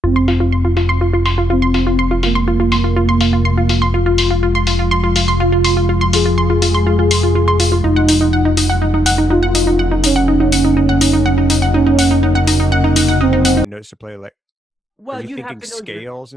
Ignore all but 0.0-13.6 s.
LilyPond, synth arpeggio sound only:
\new Staff \with { instrumentName = "Synth arpeggio sound" } { \time 4/4 \key f \phrygian \tempo 4 = 123 f'16 c'''16 f'16 f'16 c'''16 f'16 f'16 c'''16 f'16 f'16 c'''16 f'16 f'16 c'''16 f'16 f'16 | c'''16 f'16 f'16 c'''16 f'16 f'16 c'''16 f'16 f'16 c'''16 f'16 f'16 c'''16 f'16 f'16 c'''16 | f'16 f'16 c'''16 f'16 f'16 c'''16 f'16 f'16 c'''16 f'16 f'16 c'''16 f'16 f'16 c'''16 f'16 | f'16 c'''16 f'16 f'16 c'''16 f'16 f'16 c'''16 f'16 f'16 c'''16 f'16 f'16 c'''16 f'16 f'16 |
ees'16 ges''16 ees'16 ees'16 ges''16 ees'16 ees'16 ges''16 ees'16 ees'16 ges''16 ees'16 ees'16 ges''16 ees'16 ees'16 | ges''16 ees'16 ees'16 ges''16 ees'16 ees'16 ges''16 ees'16 ees'16 ges''16 ees'16 ees'16 ges''16 ees'16 ees'16 ges''16 | ees'16 ees'16 ges''16 ees'16 ees'16 ges''16 ees'16 ees'16 ges''16 ees'16 ees'16 ges''16 ees'16 ees'16 ges''16 ees'16 | }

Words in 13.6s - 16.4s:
notes to play like well you have to scales your,